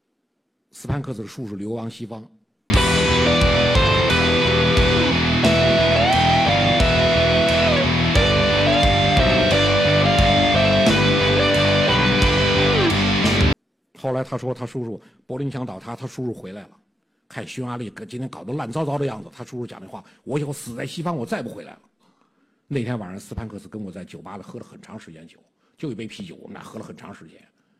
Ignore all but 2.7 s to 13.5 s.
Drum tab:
CC |x---x---x---x---|x---x---x---x---|x---x---x---x---|x---x---x---x---|
SD |----------------|o---------------|----------------|o-------------o-|
FT |----------------|----------------|----------------|---------------o|
BD |o---o-o-----o---|--------o-------|o---o-o-----o---|--------o-------|